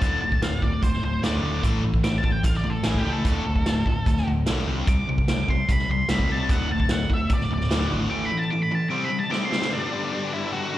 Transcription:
Already playing: lead electric guitar A5
0.02 fingered electric bass D1, overdriven electric guitar D2 A2 D3, kick, closed hi-hat
0.22 fingered electric bass D1, overdriven electric guitar D2 A2
0.32 kick
0.42 fingered electric bass D1, overdriven electric guitar D2 A2, lead electric guitar F5, snare, closed hi-hat
0.62 fingered electric bass D1, overdriven electric guitar D2 A2, lead electric guitar D5, kick
0.83 fingered electric bass D1, overdriven electric guitar D2 A2, lead electric guitar C5, kick, closed hi-hat
0.93 snare
1.03 fingered electric bass D1, overdriven electric guitar D2 A2, lead electric guitar C5
1.23 fingered electric bass D1, overdriven electric guitar D2 A2 D3, lead electric guitar D5, snare, closed hi-hat
1.43 fingered electric bass D1, overdriven electric guitar D2 A2 D3
1.63 fingered electric bass A1, overdriven electric guitar A2 E3 A3, kick, closed hi-hat
1.83 fingered electric bass A1, overdriven electric guitar A2 E3
1.94 kick
2.04 fingered electric bass A1, overdriven electric guitar A2 E3, lead electric guitar D6, snare, closed hi-hat
2.18 lead electric guitar A5
2.23 fingered electric bass A1, overdriven electric guitar A2 E3, kick
2.32 lead electric guitar G5
2.43 fingered electric bass A1, overdriven electric guitar A2 E3, lead electric guitar F5, kick, closed hi-hat
2.54 lead electric guitar D5, snare
2.64 fingered electric bass A1, overdriven electric guitar A2 E3
2.70 lead electric guitar A4
2.83 fingered electric bass A1, overdriven electric guitar A2 E3 A3, lead electric guitar G#4, snare, closed hi-hat
2.94 lead electric guitar G4, kick
3.05 fingered electric bass C#2, overdriven electric guitar A2 E3 A3
3.13 lead electric guitar A4
3.24 fingered electric bass D1, overdriven electric guitar D2 A2 D3, kick, closed hi-hat
3.45 fingered electric bass D1, overdriven electric guitar D2 A2
3.56 kick
3.66 fingered electric bass D1, overdriven electric guitar D2 A2, snare, closed hi-hat
3.86 fingered electric bass D1, overdriven electric guitar D2 A2, kick
4.06 fingered electric bass D1, overdriven electric guitar D2 A2, kick, closed hi-hat
4.17 snare
4.27 fingered electric bass D1, overdriven electric guitar D2 A2
4.46 fingered electric bass B1, overdriven electric guitar D2 A2 D3, snare, closed hi-hat
4.67 fingered electric bass C2, overdriven electric guitar C3 G3 C4
4.87 fingered electric bass C2, overdriven electric guitar C3 G3, lead electric guitar D6, kick, closed hi-hat
5.08 fingered electric bass C2, overdriven electric guitar C3 G3
5.18 kick
5.27 fingered electric bass C2, overdriven electric guitar C3 G3, lead electric guitar D6, snare, closed hi-hat
5.48 fingered electric bass C2, overdriven electric guitar C3 G3, lead electric guitar C6, kick
5.68 fingered electric bass C2, overdriven electric guitar C3 G3, lead electric guitar B5, kick, closed hi-hat
5.79 snare
5.89 fingered electric bass C2, overdriven electric guitar C3 G3, lead electric guitar C6
6.08 fingered electric bass C2, overdriven electric guitar C3 G3 C4, lead electric guitar B5, snare, closed hi-hat
6.19 kick
6.29 fingered electric bass C2, overdriven electric guitar C3 G3 C4, lead electric guitar A5
6.49 fingered electric bass D1, overdriven electric guitar D2 A2 D3, lead electric guitar F#5, kick, closed hi-hat
6.70 fingered electric bass D1, overdriven electric guitar D2 A2, lead electric guitar A5
6.80 kick
6.89 fingered electric bass D1, overdriven electric guitar D2 A2, lead electric guitar F#5, snare, closed hi-hat
7.09 fingered electric bass D1, overdriven electric guitar D2 A2, kick
7.14 lead electric guitar E5
7.30 fingered electric bass D1, overdriven electric guitar D2 A2, kick, closed hi-hat
7.34 lead electric guitar D5
7.41 snare
7.51 fingered electric bass D1, overdriven electric guitar D2 A2, lead electric guitar D5
7.61 snare
7.70 fingered electric bass D1, overdriven electric guitar D2 A2 D3, snare, closed hi-hat
7.91 fingered electric bass G#1, overdriven electric guitar D2 A2 D3
8.10 overdriven electric guitar A2 E3 A3, lead electric guitar D6
8.26 lead electric guitar B5
8.31 overdriven electric guitar A2 E3
8.37 lead electric guitar A5
8.50 overdriven electric guitar A2 E3, lead electric guitar D6
8.63 lead electric guitar B5
8.71 overdriven electric guitar A2 E3, lead electric guitar A5
8.90 overdriven electric guitar C3 G3 C4, lead electric guitar D6
9.05 lead electric guitar B5
9.10 overdriven electric guitar C3 G3
9.19 lead electric guitar A5
9.30 overdriven electric guitar C3 G3 C4, lead electric guitar D6, snare
9.42 tonewheel organ C4 D4, lead electric guitar C6
9.48 overdriven electric guitar C3 G3 C4, tonewheel organ E4 F4, snare
9.54 tonewheel organ G4 A4
9.59 tonewheel organ B4 C5, snare
9.64 tonewheel organ D5 E5
9.69 overdriven electric guitar G2 D3 G3, tonewheel organ G3 B3 D4 F5, lead electric guitar D4
9.92 overdriven electric guitar G2 D3 G3
10.12 overdriven electric guitar G2 D3 G3
10.32 overdriven electric guitar G2 D3 G3, lead electric guitar E4
10.52 overdriven electric guitar G2 D3 G3, lead electric guitar F#4
10.73 overdriven electric guitar G2 D3 G3

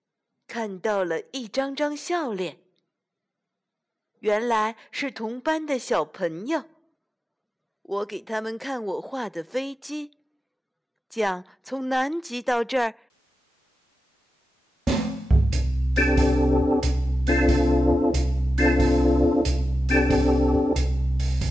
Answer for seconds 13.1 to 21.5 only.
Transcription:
14.87 kick, snare, open hi-hat
15.31 kick
15.52 tonewheel organ C2, closed hi-hat
15.96 tonewheel organ C4 D4 G4 A4, open hi-hat
16.17 kick, open hi-hat
16.83 tonewheel organ C2, closed hi-hat
17.27 tonewheel organ C4 D4 F4 A4, open hi-hat
17.48 kick, open hi-hat
18.14 tonewheel organ C2, closed hi-hat
18.58 tonewheel organ C4 D4 F4 A4, open hi-hat
18.79 kick, open hi-hat
19.45 tonewheel organ C2, closed hi-hat
19.89 tonewheel organ C4 D4 G4 A4, open hi-hat
20.10 kick, open hi-hat
20.76 tonewheel organ C2, closed hi-hat
21.20 open hi-hat
21.41 kick, open hi-hat

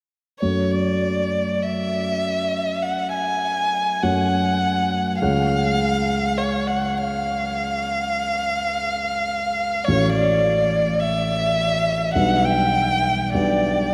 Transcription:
0.40 grand piano F#2 A3 F#4 C#5, violin C#5
0.70 violin D5
1.63 violin E5
2.82 violin F#5
3.13 violin G#5
4.03 grand piano F#2 A3 F#4 C#5, violin F#5
5.20 grand piano C#2 G#3 G#4 C#5, violin F5
6.38 violin C#5
6.68 violin F#5
6.98 violin F5
9.85 grand piano A1 A3 F#4, violin C#5
9.89 grand piano C#5
10.13 violin D5
11.00 violin E5
12.14 grand piano B1 G3 D4 B4, violin F#5
12.45 violin G5
13.34 grand piano B1 G3 D4 B4, violin D5

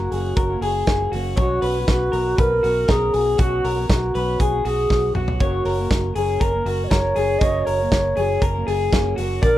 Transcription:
Already playing: steel-string acoustic guitar F#3 A#3 C#4 F#4, alto flute F#4, clean electric guitar A#4
0.11 fingered electric bass F#1, steel-string acoustic guitar F#3 A#3 C#4, clean electric guitar G#4, open hi-hat
0.15 steel-string acoustic guitar F#4
0.36 fingered electric bass F#1, clean electric guitar A#4, kick, closed hi-hat
0.50 steel-string acoustic guitar F#3 A#3 C#4 F#4
0.61 fingered electric bass F#1, clean electric guitar G#4, open hi-hat
0.87 fingered electric bass F#1, steel-string acoustic guitar F#3 A#3 C#4 F#4, kick, snare, closed hi-hat
1.12 fingered electric bass F#1, steel-string acoustic guitar F#3 A#3 C#4, clean electric guitar F#4, open hi-hat
1.16 steel-string acoustic guitar F#4
1.36 fingered electric bass B1, steel-string acoustic guitar B2 F#3 B3 C#4, alto flute F#4, clean electric guitar C#5, kick, closed hi-hat
1.41 steel-string acoustic guitar F#4
1.62 fingered electric bass B1, clean electric guitar B4, open hi-hat
1.74 steel-string acoustic guitar B3 C#4 F#4
1.88 fingered electric bass B1, alto flute F#4, kick, snare, closed hi-hat
2.12 fingered electric bass B1, steel-string acoustic guitar F#3 B3 C#4 F#4, clean electric guitar A#4, open hi-hat
2.37 fingered electric bass B1, alto flute A#4, clean electric guitar B4, kick, closed hi-hat
2.50 steel-string acoustic guitar B3 C#4 F#4
2.63 fingered electric bass B1, clean electric guitar F#4, open hi-hat
2.88 fingered electric bass B1, steel-string acoustic guitar F#3 B3 C#4 F#4, alto flute G#4, clean electric guitar A#4, kick, snare, closed hi-hat
3.13 fingered electric bass B1, steel-string acoustic guitar F#3 B3 C#4 F#4, clean electric guitar G#4, open hi-hat
3.38 fingered electric bass B1, steel-string acoustic guitar B2 F#3 B3 C#4 F#4, clean electric guitar F#4, alto flute F#4, kick, closed hi-hat
3.64 fingered electric bass B1, clean electric guitar A#4, open hi-hat
3.77 steel-string acoustic guitar B3 C#4 F#4
3.90 fingered electric bass B1, alto flute F#4, kick, snare, closed hi-hat
4.14 fingered electric bass B1, steel-string acoustic guitar F#3 B3 C#4 F#4, clean electric guitar B4, open hi-hat
4.40 fingered electric bass B1, clean electric guitar G#4, kick, closed hi-hat
4.51 steel-string acoustic guitar B3 C#4 F#4
4.65 fingered electric bass B1, clean electric guitar F#4, alto flute G#4, open hi-hat
4.89 fingered electric bass B1, steel-string acoustic guitar F#3 B3 C#4 F#4, kick, snare
5.13 fingered electric bass B1, steel-string acoustic guitar F#3 B3 C#4 F#4, alto flute F#4, clean electric guitar F#4, mid tom
5.28 floor tom
5.39 fingered electric bass F#1, steel-string acoustic guitar F#2 C#3 F#3 A#3 C#4 A#4, alto flute F#4, clean electric guitar C#5, kick, closed hi-hat
5.65 fingered electric bass F#1, clean electric guitar A#4, open hi-hat
5.77 steel-string acoustic guitar F#3 A#3 C#4 A#4
5.91 fingered electric bass F#1, kick, snare, closed hi-hat
6.15 fingered electric bass F#1, steel-string acoustic guitar F#3 A#3 C#4 A#4, clean electric guitar G#4, open hi-hat
6.40 fingered electric bass F#1, clean electric guitar A#4, alto flute A#4, kick, closed hi-hat
6.53 steel-string acoustic guitar F#3 A#3 C#4 A#4
6.66 fingered electric bass F#1, clean electric guitar F#4, open hi-hat
6.84 alto flute C#5 D#5
6.90 fingered electric bass F#1, steel-string acoustic guitar F#3 A#3 C#4 A#4, clean electric guitar A#4, kick, snare, closed hi-hat
7.15 fingered electric bass F#1, steel-string acoustic guitar F#3 A#3 C#4 A#4, clean electric guitar G#4, open hi-hat
7.39 fingered electric bass F#1, steel-string acoustic guitar F#2 C#3 F#3 A#3 C#4, clean electric guitar C#5, alto flute D#5, kick, closed hi-hat
7.43 steel-string acoustic guitar A#4
7.65 fingered electric bass F#1, clean electric guitar A#4, alto flute C#5, open hi-hat
7.80 steel-string acoustic guitar F#3 A#3 C#4 A#4
7.92 fingered electric bass F#1, kick, snare, closed hi-hat
8.17 fingered electric bass F#1, steel-string acoustic guitar F#3 A#3 C#4, clean electric guitar G#4, open hi-hat
8.21 steel-string acoustic guitar A#4
8.42 fingered electric bass F#1, clean electric guitar A#4, kick, closed hi-hat
8.54 steel-string acoustic guitar F#3 A#3 C#4 A#4
8.67 fingered electric bass F#1, clean electric guitar G#4, open hi-hat
8.92 fingered electric bass F#1, steel-string acoustic guitar F#3 A#3 C#4 A#4, kick, snare, closed hi-hat
9.16 fingered electric bass F#1, steel-string acoustic guitar F#3 A#3, clean electric guitar F#4, open hi-hat
9.21 steel-string acoustic guitar C#4 A#4
9.42 fingered electric bass A#1, steel-string acoustic guitar A#2 D3 F3 A#3 D4 A#4, alto flute A#4, clean electric guitar D5, kick, closed hi-hat

